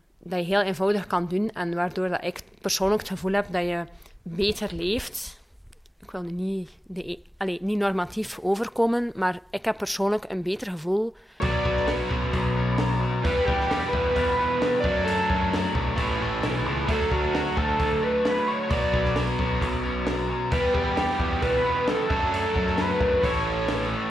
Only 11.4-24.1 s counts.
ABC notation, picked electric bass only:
X:1
M:4/4
L:1/16
Q:1/4=132
K:D
V:1 name="Picked electric bass" clef=bass
B,,, z B,,,4 B,,,2 B,,,8 | E,, z E,,4 E,,2 E,,2 z4 F,,2- | F,,2 F,,4 B,,,2 A,,,2 A,,,2 B,,,2 C,,2 | D,, z D,,4 D,,2 D,,2 z6 |
B,,, z B,,,4 B,,,2 B,,,8 | E,, z E,,4 E,,2 E,,2 z4 F,,2- | F,,2 F,,4 F,,2 A,,,8 |]